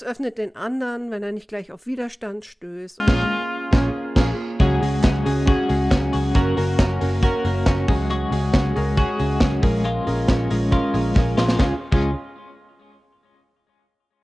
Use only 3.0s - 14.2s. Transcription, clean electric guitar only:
Already playing: G#3 C#4
4.60 G#3 F#4
4.83 G#3
5.04 C#4
5.26 G#3
5.48 F#4
5.69 G#3
5.91 C#4
6.13 F#4
6.35 A#3 F#4
6.57 A#3
6.79 C#4
7.01 A#3
7.23 F#4
7.45 A#3
7.67 C#4
7.89 G#3
8.10 G#3 F#4
8.32 G#3
8.54 C#4
8.76 G#3
8.98 F#4
9.20 G#3
9.42 C#4
9.63 G#3
9.85 G#3 F4
10.07 G#3
10.29 C#4
10.51 G#3
10.72 F4
10.94 G#3
11.16 C#4
11.37 F4
11.59 G#3 C#4 F4
11.92 G#3 C#4 F4

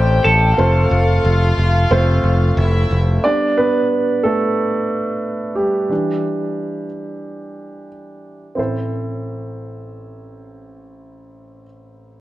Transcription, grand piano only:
Already playing: A3 C4 E4 A4 D5
0.58 A3 C4 F4 A4 C5
1.91 A3 C4 F4 A4 C5
3.24 G3 B3 D4 D5
3.58 B3 B4
4.23 A3 A4
5.56 G3 G4
5.89 E3 G3 D4
8.55 A1 C4 E4 A4
8.59 C5

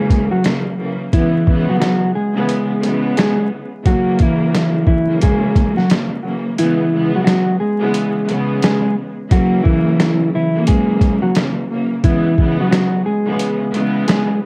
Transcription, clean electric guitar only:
Already playing: G#3 G#4
0.31 F#3 F#4
1.14 E3 E4
1.70 F#3 F#4
1.80 F#3 F#4
2.15 G#3 G#4
3.17 G#3 G#4
3.86 F#3 F#4
4.22 E3 E4
4.87 E3 E4
5.23 G#3 G#4
5.77 F#3 F#4
6.59 E3 E4
7.16 F#3 F#4
7.24 F#3 F#4
7.60 G#3 G#4
8.64 G#3 G#4
9.32 F#3 F#4
9.63 E3 E4
10.35 E3 E4
10.68 G#3 G#4
11.22 F#3 F#4
12.04 E3 E4
12.61 F#3 F#4
12.71 F#3 F#4
13.06 G#3 G#4
14.08 G#3 G#4

